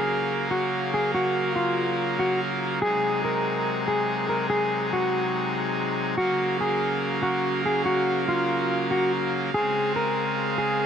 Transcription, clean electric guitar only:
Already playing: G#4
0.51 F#4
0.94 G#4
1.15 F#4
1.56 F4
2.19 F#4
2.82 G#4
3.25 A#4
3.88 G#4
4.29 A#4
4.50 G#4
4.93 F#4
6.18 F#4
6.61 G#4
7.23 F#4
7.66 G#4
7.86 F#4
8.29 F4
8.91 F#4
9.54 G#4
9.96 A#4
10.58 G#4

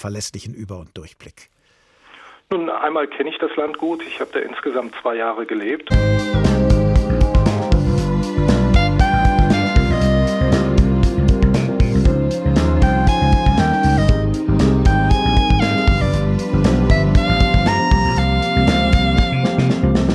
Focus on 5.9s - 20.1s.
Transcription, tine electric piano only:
5.94 G#3 D#4 G4 C5
6.33 G#3 D#4 G4 C5
6.43 G#3 D#4 G4 C5
7.20 D#5 G#5
7.34 G5 C6
7.46 F5 A#5
7.60 C5 G5
7.70 G3 D4 F4 B4
8.35 G3 D4 F4 D5
8.47 G3 D4 F4 B4
9.23 G3 D4 F4 B4
9.63 G3 D4 F4 B4
9.74 G3 C4 F4 A#4
10.39 G3 C4 F4 C5
10.51 G3 C4 E4 G4
10.58 F4
11.28 G3 C4 F4 A#4
11.67 G3 C4 F4 A#4
12.04 F3 C#4 D#4 C5
12.44 F3 C#4 D#4 C5
12.56 F3 C#4 D#4 F4
13.32 F3 C#4 D#4 C5
13.57 G3 C#4 D#4 A#4
13.70 G3 C#4 D#4 A#4
14.08 C4 D#4 G4 G#4
14.47 G3 C4 D#4 G4
14.59 C4 D#4 G4 G#4
15.36 G3 C4 D#4 A#4
15.75 G3 C4 D#4 G#4
15.87 F3 B3 D4 G4
16.52 F3 B3 D4 G4
16.63 F3 B3 D4 G4
17.39 F3 B3 D4 G4
17.79 F3 B3 D4 G4
17.91 F3 A#3 C4 G4
18.55 F3 A#3 C4 G4
18.67 F3 A#3 C4 G4
19.43 F3 A#3 C4 G4
19.83 F3 A#3 C4 G4

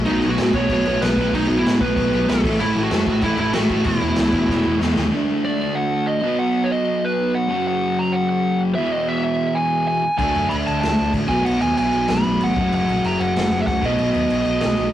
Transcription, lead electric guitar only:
0.06 D#4
0.30 F#4
0.54 C#5
1.02 B4
1.34 D#4
1.59 E4
1.81 B4
2.30 A4
2.60 E4
2.84 F#4
3.23 E4
3.39 E4
3.54 F#4
3.86 E4
5.45 D5
5.75 F#5
6.07 D#5
6.39 F#5
6.64 C#5
6.72 D#5
7.05 B4
7.35 F#5
7.68 F#5
7.99 A#5
8.13 F#5
8.29 F#5
8.75 E5
8.92 D#5
9.08 E5
9.24 E5
9.55 G#5
9.88 G#5
10.18 G#5
10.49 B5
10.67 A5
10.81 A5
11.28 G#5
11.45 F#5
11.62 G#5
11.78 G#5
12.10 B5
12.44 F#5
12.74 F#5
13.06 A#5
13.20 F#5
13.62 E5
13.67 F#5
13.85 D#5

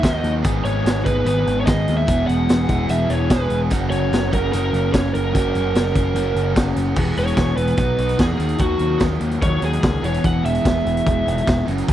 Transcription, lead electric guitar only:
0.05 D#5
0.65 C#5
1.05 B4
1.27 B4
1.60 C#5
1.66 D#5
1.97 E5
2.27 F#5
2.90 E5
3.10 C#5
3.32 B4
3.90 C#5
4.34 A#4
4.52 A#4
4.94 C#5
5.14 A#4
7.19 C#5
7.57 B4
8.21 G#4
8.61 F#4
9.43 C#5
9.65 G#4
10.05 C#5
10.25 F#5
10.45 E5

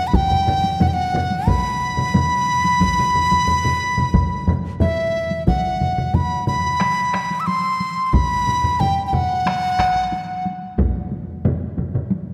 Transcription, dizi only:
0.07 B5
0.15 G5
0.82 F#5
0.88 G5
0.93 F#5
1.47 B5
4.81 E5
5.48 F#5
6.15 B5
6.48 B5
7.40 E6
7.47 C6
8.06 C6
8.13 B5
8.80 G5
9.07 G5
9.13 F#5

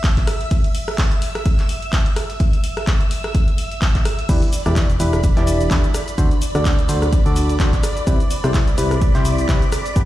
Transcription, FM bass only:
4.29 E1
4.66 E1
5.00 E1
5.37 E1
5.71 E1
6.18 D2
6.55 D2
6.89 D2
7.26 D2
7.60 D2
8.07 C2
8.44 C2
8.78 C2
9.15 C2
9.49 C2
9.96 G1

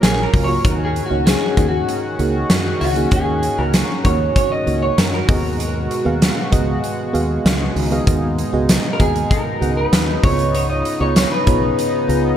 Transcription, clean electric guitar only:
0.03 G#4
0.23 A#4
0.44 C#5
0.64 A#4
0.85 G#4
1.06 F#4
1.26 G#4
1.68 F#4
2.81 F#4
3.12 G#4
3.58 A#4
4.05 C#5
4.36 C#5
4.52 D#5
4.83 C#5
4.98 A#4
5.14 A#4
8.93 A#4
9.00 G#4
9.31 A#4
9.77 B4
10.24 C#5
10.55 C#5
10.70 D#5
11.01 C#5
11.17 C#5
11.32 B4

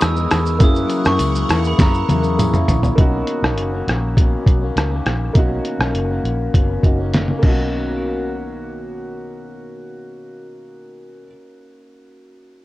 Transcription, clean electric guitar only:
Already playing: E3 G#3 B3 D#4
0.16 B3 D#4
0.20 G#3
0.61 F#2 C#3 E3 A#3 E4
1.04 F#2 C#3 E3 A#3 E4
1.49 C#3 E3 A#3 E4
2.08 F#2 C#3 E3 A#3 E4
2.52 E3 A#3 E4
2.97 B2 D#3 A#3
3.01 C#4
3.42 A#3 C#4
3.46 D#3
3.72 D#3 A#3 C#4
4.18 B2 D#3 A#3 C#4
4.61 A#3 C#4
4.65 D#3
4.91 D#3 A#3 C#4
5.34 B2 D#3 A#3
5.38 C#4
5.80 D#3 A#3 C#4
6.09 D#3 A#3 C#4
6.54 B2 D#3 A#3 C#4
6.98 A#3 C#4
7.03 D#3
7.29 A#3 C#4
7.34 D#3
7.42 B2 D#3
7.48 A#3 C#4

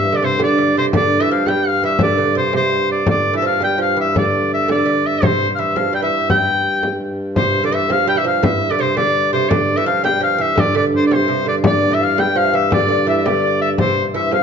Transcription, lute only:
Already playing: E3
0.13 D3
0.22 C3
0.40 D3
0.58 D3
0.77 C3
0.94 D3
1.20 E3
1.31 F3
1.48 G3
1.83 E3
2.01 D3
2.18 D3
2.35 C3
2.53 C3
3.07 D3
3.33 E3
3.42 F3
3.62 G3
3.78 F3
3.97 E3
4.15 D3
4.68 D3
4.86 D3
5.22 C3
5.58 E3
5.76 F3
5.93 G3
6.02 E3
6.30 G3
7.37 C3
7.64 D3
7.72 E3
7.90 F3
8.07 G3
8.15 E3
8.25 F3
8.43 E3
8.71 D3
8.79 C3
8.97 D3
9.33 C3
9.51 D3
9.78 E3
9.86 F3
10.04 G3
10.21 F3
10.38 E3
10.56 D3
10.75 D3
11.11 C3
11.28 C3
11.46 D3
11.64 D3
11.91 E3
12.18 G3
12.36 F3
12.53 E3
12.71 D3
12.89 D3
13.07 E3
13.26 D3
13.79 C3
14.14 E3
14.32 F3

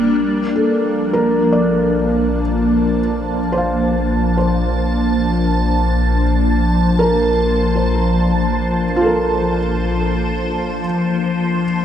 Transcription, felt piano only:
0.55 A4
1.13 A#4
1.52 D5
3.52 C5
3.58 F5
4.37 C5
6.99 A#4
7.75 C5
8.96 F4
9.01 A4
9.06 A#4

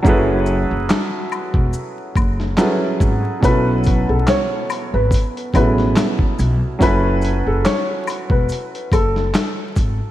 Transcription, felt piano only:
0.02 F#3 C#4 E4 G#4
0.07 A4 B4
2.57 F#3 C#4 E4 G#4 A4 B4
3.40 B2 F#3 C#4
3.45 E4 A4
5.53 B2 F#3 C#4 E4 G#4
5.63 A4
6.79 F#3 C#4 E4 G#5
6.83 A4 B4

